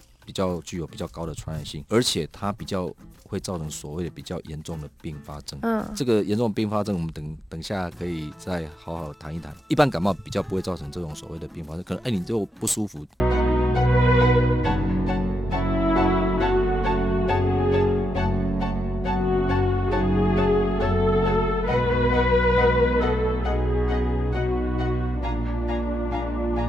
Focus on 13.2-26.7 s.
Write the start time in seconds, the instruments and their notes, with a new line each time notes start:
Already playing: double bass section B1, sub bass B1, cello section B2, clarinet F#3, french horn section B3 F#4, viola section D#4, grand piano E6
13.30 marimba B2, clarinet G#3, violin section B4 F#5
13.74 double bass section B1, cello section B2, marimba B2, clarinet F#3, viola section B4, violin section B4 F#5
14.20 marimba B2, clarinet D#4, violin section B4 F#5
14.63 double bass section F#1, sub bass F#1, cello section F#2, marimba F#2, timpani F#2, french horn section A3 F#4, violin section C#5 F#5 A5
15.07 marimba F#3, violin section C#5 F#5 A5
15.51 double bass section F#1, cello section F#2, marimba F#3, clarinet C#4, viola section E4, violin section C#5 F#5 A5
15.96 marimba F#2, grand piano F#4 F#5, violin section C#5 F#5 A5
16.40 double bass section F#1, cello section F#2, marimba F#3, clarinet B3, viola section F#4, violin section C#5 F#5 A5
16.83 marimba F#2, clarinet A3, violin section C#5 F#5 A5
17.26 double bass section F#1, cello section F#2, marimba F#2, clarinet B3, viola section G#4, violin section C#5 F#5 A5
17.71 marimba F#2, clarinet C#4, violin section C#5 F#5 A5
18.15 sub bass F#1, double bass section F#1, cello section F#2, marimba F#2, clarinet A3, french horn section A3 F#4, violin section C#5 F#5 A5
18.60 marimba F#3, violin section C#5 F#5 A5
19.04 double bass section F#1, cello section F#2, marimba F#3, clarinet B3, viola section F#4, violin section C#5 F#5 A5
19.48 marimba F#2, clarinet C#4, violin section C#5 F#5 A5
19.92 double bass section F#1, cello section F#2, marimba F#3, clarinet D#4, viola section G#4, violin section C#5 F#5 A5
20.36 marimba F#2, clarinet C#4, violin section C#5 F#5 A5
20.80 double bass section F#1, marimba F#2, cello section F#2, clarinet B3, viola section A4, violin section C#5 F#5 A5
21.24 marimba F#2, clarinet A3, violin section C#5 F#5 A5
21.67 double bass section B1, sub bass B1, marimba B2, cello section B2, french horn section F#3 D#4, clarinet G#3, viola section B4, violin section D#5 F#5
22.12 clarinet F#3, marimba B3, violin section D#5 F#5
22.57 double bass section B1, cello section B2, clarinet G#3, marimba B3, violin section D#5 F#5
23.00 marimba B2, clarinet A3, viola section A4, violin section D#5 F#5
23.45 double bass section B1, cello section B2, marimba B3, clarinet B3, viola section G#4, violin section D#5 F#5
23.89 marimba B2, clarinet C#4, violin section D#5 F#5
24.33 double bass section B1, cello section B2, marimba B2, clarinet D#4, viola section F#4, violin section D#5 F#5
24.79 marimba B2, violin section D#5 F#5
25.22 sub bass A#1, double bass section A#1, cello section A#2, marimba A#2, french horn section G#3 F4, viola section D4, clarinet F4, violin section F5 G#5 A#5
25.68 marimba A#3, violin section F5 G#5 A#5
26.11 double bass section A#1, cello section A#2, marimba A#3, violin section F5 G#5 A#5
26.56 marimba A#2, violin section F5 G#5 A#5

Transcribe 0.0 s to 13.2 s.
比较具有比较高的传染性，而且它比较会造成所谓的比较严重的并发症。嗯，这个严重并发症，我们等等下可以再好好谈一谈。一般感冒比较不会造成这种所谓的并发症，可能哎你就不舒服